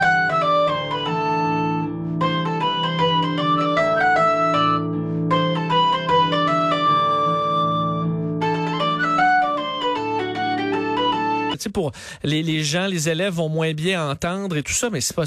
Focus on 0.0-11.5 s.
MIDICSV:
0, 0, Header, 1, 4, 480
1, 0, Start_track
1, 0, Tempo, 387097
1, 832, Time_signature, 4, 2, 24, 8
1, 14311, End_track
2, 0, Start_track
2, 0, Title_t, "Tin whistle"
2, 0, Program_c, 0, 75
2, 58, Note_on_c, 0, 90, 102
2, 372, Note_off_c, 0, 90, 0
2, 394, Note_on_c, 0, 88, 102
2, 528, Note_on_c, 0, 86, 92
2, 547, Note_off_c, 0, 88, 0
2, 865, Note_on_c, 0, 84, 89
2, 883, Note_off_c, 0, 86, 0
2, 1169, Note_on_c, 0, 83, 79
2, 1188, Note_off_c, 0, 84, 0
2, 1345, Note_on_c, 0, 81, 87
2, 1364, Note_off_c, 0, 83, 0
2, 2286, Note_off_c, 0, 81, 0
2, 2762, Note_on_c, 0, 84, 89
2, 3028, Note_off_c, 0, 84, 0
2, 3057, Note_on_c, 0, 81, 80
2, 3262, Note_on_c, 0, 83, 92
2, 3281, Note_off_c, 0, 81, 0
2, 3572, Note_on_c, 0, 84, 90
2, 3590, Note_off_c, 0, 83, 0
2, 3745, Note_on_c, 0, 83, 102
2, 3763, Note_off_c, 0, 84, 0
2, 4025, Note_on_c, 0, 84, 88
2, 4044, Note_off_c, 0, 83, 0
2, 4224, Note_on_c, 0, 86, 96
2, 4243, Note_off_c, 0, 84, 0
2, 4422, Note_off_c, 0, 86, 0
2, 4429, Note_on_c, 0, 88, 66
2, 4530, Note_on_c, 0, 86, 93
2, 4549, Note_off_c, 0, 88, 0
2, 4708, Note_on_c, 0, 88, 98
2, 4727, Note_off_c, 0, 86, 0
2, 4907, Note_off_c, 0, 88, 0
2, 4912, Note_on_c, 0, 91, 74
2, 5000, Note_on_c, 0, 90, 101
2, 5019, Note_off_c, 0, 91, 0
2, 5167, Note_off_c, 0, 90, 0
2, 5190, Note_on_c, 0, 88, 104
2, 5891, Note_off_c, 0, 88, 0
2, 6598, Note_on_c, 0, 84, 93
2, 6901, Note_on_c, 0, 81, 84
2, 6920, Note_off_c, 0, 84, 0
2, 7091, Note_on_c, 0, 83, 100
2, 7110, Note_off_c, 0, 81, 0
2, 7374, Note_on_c, 0, 84, 89
2, 7393, Note_off_c, 0, 83, 0
2, 7546, Note_off_c, 0, 84, 0
2, 7553, Note_on_c, 0, 83, 102
2, 7857, Note_on_c, 0, 86, 102
2, 7876, Note_off_c, 0, 83, 0
2, 8037, Note_on_c, 0, 88, 113
2, 8055, Note_off_c, 0, 86, 0
2, 8325, Note_on_c, 0, 86, 98
2, 8343, Note_off_c, 0, 88, 0
2, 9950, Note_off_c, 0, 86, 0
2, 10431, Note_on_c, 0, 81, 89
2, 10829, Note_on_c, 0, 84, 76
2, 10847, Note_off_c, 0, 81, 0
2, 10914, Note_on_c, 0, 86, 102
2, 10933, Note_off_c, 0, 84, 0
2, 11132, Note_off_c, 0, 86, 0
2, 11148, Note_on_c, 0, 90, 75
2, 11218, Note_on_c, 0, 88, 98
2, 11236, Note_off_c, 0, 90, 0
2, 11410, Note_on_c, 0, 90, 117
2, 11428, Note_off_c, 0, 88, 0
2, 11681, Note_off_c, 0, 90, 0
2, 11688, Note_on_c, 0, 86, 92
2, 11876, Note_on_c, 0, 84, 99
2, 11895, Note_off_c, 0, 86, 0
2, 12161, Note_on_c, 0, 83, 89
2, 12180, Note_off_c, 0, 84, 0
2, 12344, Note_on_c, 0, 81, 91
2, 12362, Note_off_c, 0, 83, 0
2, 12636, Note_on_c, 0, 78, 84
2, 12655, Note_off_c, 0, 81, 0
2, 12821, Note_off_c, 0, 78, 0
2, 12829, Note_on_c, 0, 78, 99
2, 13104, Note_off_c, 0, 78, 0
2, 13121, Note_on_c, 0, 79, 88
2, 13296, Note_on_c, 0, 81, 104
2, 13314, Note_off_c, 0, 79, 0
2, 13603, Note_on_c, 0, 83, 88
2, 13622, Note_off_c, 0, 81, 0
2, 13791, Note_on_c, 0, 81, 95
2, 13809, Note_off_c, 0, 83, 0
2, 14256, Note_on_c, 0, 83, 102
2, 14274, Note_off_c, 0, 81, 0
2, 14311, Note_off_c, 0, 83, 0
2, 14311, End_track
3, 0, Start_track
3, 0, Title_t, "Mandolin"
3, 0, Program_c, 1, 25
3, 28, Note_on_c, 1, 78, 94
3, 334, Note_off_c, 1, 78, 0
3, 364, Note_on_c, 1, 76, 78
3, 509, Note_off_c, 1, 76, 0
3, 512, Note_on_c, 1, 74, 81
3, 831, Note_off_c, 1, 74, 0
3, 836, Note_on_c, 1, 72, 78
3, 1121, Note_off_c, 1, 72, 0
3, 1126, Note_on_c, 1, 71, 69
3, 1304, Note_off_c, 1, 71, 0
3, 1309, Note_on_c, 1, 69, 64
3, 2219, Note_off_c, 1, 69, 0
3, 2738, Note_on_c, 1, 72, 69
3, 3015, Note_off_c, 1, 72, 0
3, 3041, Note_on_c, 1, 69, 63
3, 3224, Note_off_c, 1, 69, 0
3, 3229, Note_on_c, 1, 71, 74
3, 3507, Note_off_c, 1, 71, 0
3, 3512, Note_on_c, 1, 72, 67
3, 3697, Note_off_c, 1, 72, 0
3, 3702, Note_on_c, 1, 71, 75
3, 3976, Note_off_c, 1, 71, 0
3, 3998, Note_on_c, 1, 72, 71
3, 4173, Note_off_c, 1, 72, 0
3, 4186, Note_on_c, 1, 74, 77
3, 4459, Note_off_c, 1, 74, 0
3, 4471, Note_on_c, 1, 74, 73
3, 4649, Note_off_c, 1, 74, 0
3, 4671, Note_on_c, 1, 76, 84
3, 4941, Note_off_c, 1, 76, 0
3, 4964, Note_on_c, 1, 78, 80
3, 5136, Note_off_c, 1, 78, 0
3, 5156, Note_on_c, 1, 76, 84
3, 5597, Note_off_c, 1, 76, 0
3, 5625, Note_on_c, 1, 74, 85
3, 5898, Note_off_c, 1, 74, 0
3, 6580, Note_on_c, 1, 72, 77
3, 6855, Note_off_c, 1, 72, 0
3, 6884, Note_on_c, 1, 69, 73
3, 7055, Note_off_c, 1, 69, 0
3, 7065, Note_on_c, 1, 71, 79
3, 7337, Note_off_c, 1, 71, 0
3, 7346, Note_on_c, 1, 72, 68
3, 7525, Note_off_c, 1, 72, 0
3, 7547, Note_on_c, 1, 71, 89
3, 7819, Note_off_c, 1, 71, 0
3, 7836, Note_on_c, 1, 74, 82
3, 8011, Note_off_c, 1, 74, 0
3, 8028, Note_on_c, 1, 76, 87
3, 8325, Note_on_c, 1, 74, 81
3, 8328, Note_off_c, 1, 76, 0
3, 9901, Note_off_c, 1, 74, 0
3, 10436, Note_on_c, 1, 69, 81
3, 10577, Note_off_c, 1, 69, 0
3, 10591, Note_on_c, 1, 69, 69
3, 10729, Note_off_c, 1, 69, 0
3, 10744, Note_on_c, 1, 69, 78
3, 10895, Note_off_c, 1, 69, 0
3, 10910, Note_on_c, 1, 74, 81
3, 11182, Note_off_c, 1, 74, 0
3, 11199, Note_on_c, 1, 76, 70
3, 11375, Note_off_c, 1, 76, 0
3, 11386, Note_on_c, 1, 78, 87
3, 11661, Note_off_c, 1, 78, 0
3, 11677, Note_on_c, 1, 74, 72
3, 11864, Note_off_c, 1, 74, 0
3, 11869, Note_on_c, 1, 72, 72
3, 12143, Note_off_c, 1, 72, 0
3, 12168, Note_on_c, 1, 71, 75
3, 12338, Note_off_c, 1, 71, 0
3, 12343, Note_on_c, 1, 69, 77
3, 12620, Note_off_c, 1, 69, 0
3, 12638, Note_on_c, 1, 66, 64
3, 12818, Note_off_c, 1, 66, 0
3, 12833, Note_on_c, 1, 66, 77
3, 13111, Note_off_c, 1, 66, 0
3, 13116, Note_on_c, 1, 67, 68
3, 13296, Note_off_c, 1, 67, 0
3, 13310, Note_on_c, 1, 69, 82
3, 13586, Note_off_c, 1, 69, 0
3, 13598, Note_on_c, 1, 71, 74
3, 13785, Note_off_c, 1, 71, 0
3, 13790, Note_on_c, 1, 69, 74
3, 14242, Note_off_c, 1, 69, 0
3, 14311, End_track
4, 0, Start_track
4, 0, Title_t, "Harp"
4, 0, Program_c, 2, 46
4, 0, Note_on_c, 2, 31, 65
4, 0, Note_on_c, 2, 43, 72
4, 0, Note_on_c, 2, 57, 46
4, 0, Note_on_c, 2, 60, 63
4, 0, Note_on_c, 2, 62, 59
4, 338, Note_on_c, 2, 50, 52
4, 348, Note_on_c, 2, 59, 55
4, 349, Note_on_c, 2, 55, 44
4, 423, Note_off_c, 2, 60, 0
4, 821, Note_on_c, 2, 26, 64
4, 831, Note_on_c, 2, 38, 69
4, 894, Note_off_c, 2, 31, 0
4, 894, Note_off_c, 2, 43, 0
4, 894, Note_off_c, 2, 50, 0
4, 894, Note_off_c, 2, 55, 0
4, 1312, Note_off_c, 2, 57, 0
4, 1312, Note_on_c, 2, 52, 54
4, 1317, Note_on_c, 2, 57, 51
4, 1319, Note_off_c, 2, 62, 0
4, 1324, Note_on_c, 2, 62, 63
4, 1788, Note_on_c, 2, 45, 63
4, 2239, Note_off_c, 2, 52, 0
4, 2251, Note_on_c, 2, 52, 49
4, 2253, Note_off_c, 2, 57, 0
4, 2255, Note_off_c, 2, 62, 0
4, 2258, Note_on_c, 2, 57, 46
4, 2260, Note_on_c, 2, 62, 55
4, 2733, Note_on_c, 2, 36, 69
4, 2808, Note_off_c, 2, 59, 0
4, 2811, Note_off_c, 2, 26, 0
4, 2811, Note_off_c, 2, 38, 0
4, 2811, Note_off_c, 2, 45, 0
4, 2811, Note_off_c, 2, 52, 0
4, 3220, Note_on_c, 2, 52, 57
4, 3226, Note_on_c, 2, 55, 52
4, 3230, Note_on_c, 2, 60, 61
4, 3699, Note_on_c, 2, 31, 63
4, 3706, Note_on_c, 2, 43, 67
4, 3769, Note_off_c, 2, 36, 0
4, 3769, Note_off_c, 2, 52, 0
4, 3769, Note_off_c, 2, 55, 0
4, 4188, Note_on_c, 2, 50, 52
4, 4194, Note_on_c, 2, 55, 45
4, 4201, Note_on_c, 2, 59, 54
4, 4275, Note_off_c, 2, 60, 0
4, 4653, Note_on_c, 2, 26, 61
4, 4663, Note_on_c, 2, 38, 67
4, 4728, Note_off_c, 2, 31, 0
4, 4728, Note_off_c, 2, 43, 0
4, 4728, Note_off_c, 2, 50, 0
4, 4728, Note_off_c, 2, 55, 0
4, 5144, Note_on_c, 2, 52, 55
4, 5145, Note_off_c, 2, 57, 0
4, 5150, Note_on_c, 2, 57, 51
4, 5153, Note_off_c, 2, 62, 0
4, 5158, Note_on_c, 2, 62, 64
4, 5627, Note_on_c, 2, 45, 69
4, 6095, Note_off_c, 2, 52, 0
4, 6106, Note_off_c, 2, 57, 0
4, 6107, Note_on_c, 2, 52, 52
4, 6109, Note_off_c, 2, 62, 0
4, 6111, Note_on_c, 2, 57, 49
4, 6114, Note_on_c, 2, 62, 57
4, 6578, Note_on_c, 2, 36, 66
4, 6647, Note_off_c, 2, 26, 0
4, 6647, Note_off_c, 2, 38, 0
4, 6647, Note_off_c, 2, 45, 0
4, 6647, Note_off_c, 2, 52, 0
4, 6652, Note_off_c, 2, 59, 0
4, 7053, Note_on_c, 2, 52, 58
4, 7059, Note_on_c, 2, 55, 50
4, 7065, Note_on_c, 2, 60, 61
4, 7527, Note_on_c, 2, 31, 68
4, 7533, Note_on_c, 2, 43, 68
4, 7607, Note_off_c, 2, 36, 0
4, 7607, Note_off_c, 2, 52, 0
4, 7607, Note_off_c, 2, 55, 0
4, 8005, Note_on_c, 2, 50, 46
4, 8009, Note_on_c, 2, 55, 44
4, 8015, Note_on_c, 2, 59, 51
4, 8090, Note_off_c, 2, 60, 0
4, 8499, Note_on_c, 2, 26, 57
4, 8503, Note_on_c, 2, 38, 70
4, 8567, Note_off_c, 2, 31, 0
4, 8567, Note_off_c, 2, 43, 0
4, 8567, Note_off_c, 2, 50, 0
4, 8567, Note_off_c, 2, 55, 0
4, 8975, Note_off_c, 2, 57, 0
4, 8976, Note_on_c, 2, 52, 57
4, 8980, Note_on_c, 2, 57, 49
4, 8984, Note_off_c, 2, 62, 0
4, 8988, Note_on_c, 2, 62, 58
4, 9449, Note_on_c, 2, 45, 60
4, 9918, Note_off_c, 2, 52, 0
4, 9933, Note_on_c, 2, 52, 51
4, 9936, Note_off_c, 2, 57, 0
4, 9940, Note_off_c, 2, 62, 0
4, 9941, Note_on_c, 2, 57, 47
4, 9945, Note_on_c, 2, 62, 54
4, 10405, Note_off_c, 2, 38, 0
4, 10419, Note_on_c, 2, 38, 65
4, 10490, Note_off_c, 2, 26, 0
4, 10490, Note_off_c, 2, 45, 0
4, 10490, Note_off_c, 2, 52, 0
4, 10889, Note_off_c, 2, 57, 0
4, 10889, Note_on_c, 2, 54, 53
4, 10894, Note_on_c, 2, 57, 46
4, 10897, Note_off_c, 2, 62, 0
4, 10902, Note_on_c, 2, 62, 59
4, 11357, Note_off_c, 2, 54, 0
4, 11367, Note_on_c, 2, 54, 49
4, 11371, Note_off_c, 2, 57, 0
4, 11376, Note_on_c, 2, 57, 40
4, 11377, Note_off_c, 2, 62, 0
4, 11382, Note_on_c, 2, 62, 54
4, 11825, Note_off_c, 2, 54, 0
4, 11837, Note_on_c, 2, 54, 49
4, 11839, Note_off_c, 2, 62, 0
4, 11842, Note_off_c, 2, 57, 0
4, 11843, Note_on_c, 2, 62, 54
4, 11847, Note_on_c, 2, 57, 43
4, 11867, Note_off_c, 2, 59, 0
4, 12345, Note_on_c, 2, 45, 63
4, 12813, Note_off_c, 2, 54, 0
4, 12828, Note_on_c, 2, 54, 51
4, 12830, Note_off_c, 2, 57, 0
4, 12835, Note_off_c, 2, 62, 0
4, 12835, Note_on_c, 2, 57, 49
4, 12840, Note_on_c, 2, 62, 62
4, 13289, Note_off_c, 2, 54, 0
4, 13300, Note_on_c, 2, 54, 46
4, 13308, Note_off_c, 2, 57, 0
4, 13311, Note_off_c, 2, 62, 0
4, 13313, Note_on_c, 2, 57, 45
4, 13316, Note_on_c, 2, 62, 52
4, 13786, Note_off_c, 2, 54, 0
4, 13801, Note_off_c, 2, 57, 0
4, 13801, Note_on_c, 2, 54, 51
4, 13806, Note_on_c, 2, 57, 45
4, 13808, Note_off_c, 2, 62, 0
4, 13813, Note_on_c, 2, 62, 53
4, 14262, Note_off_c, 2, 45, 0
4, 14311, Note_off_c, 2, 38, 0
4, 14311, Note_off_c, 2, 54, 0
4, 14311, Note_off_c, 2, 57, 0
4, 14311, Note_off_c, 2, 62, 0
4, 14311, End_track
0, 0, End_of_file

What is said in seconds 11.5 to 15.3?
tu sais, pour les, les gens, les élèves vont moins bien entendre et tout ça, mais c'est pas,